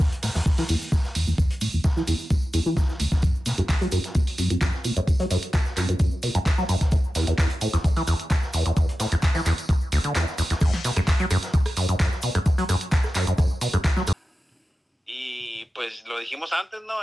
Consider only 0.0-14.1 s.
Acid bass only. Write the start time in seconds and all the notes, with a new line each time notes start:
0.23 A2
0.35 E2
0.46 F#2
0.58 E3
0.69 E2
0.92 A2
1.15 E2
1.27 E2
1.38 E2
1.61 A2
1.73 E2
1.84 F#2
1.96 E3
2.07 E2
2.31 A2
2.54 E2
2.66 E3
2.77 E2
3.00 D2
3.12 E2
3.23 F#2
3.46 B2
3.58 F#2
3.69 G2
3.81 F#3
3.92 F#2
4.15 B2
4.38 F#2
4.50 F#2
4.61 F#2
4.84 B2
4.97 F#2
5.08 G2
5.20 F#3
5.31 F#2
5.54 B2
5.77 F#2
5.89 F#2
6.00 F#2
6.23 B2
6.35 F#2
6.46 G2
6.58 F#3
6.69 F#2
6.92 A2
7.15 E2
7.27 E2
7.38 E2
7.61 A2
7.73 E2
7.84 F#2
7.96 E3
8.07 E2
8.31 A2
8.54 E2
8.66 E2
8.77 E2
9.00 A2
9.12 E2
9.23 F#2
9.35 E3
9.46 E2
9.69 A2
9.92 D2
10.04 D3
10.15 E2
10.38 E2
10.50 E2
10.61 F#2
10.84 B2
10.97 F#2
11.08 G2
11.20 F#3
11.31 F#2
11.54 B2
11.77 F#2
11.89 F#2
12.00 F#2
12.23 B2
12.35 F#2
12.46 G2
12.58 F#3
12.69 F#2
12.92 B2
13.15 F#2
13.27 F#2
13.38 F#2
13.61 B2
13.73 F#2
13.84 G2
13.97 F#3
14.08 F#2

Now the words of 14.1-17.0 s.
Y pues lo dijimos antes, ¿no?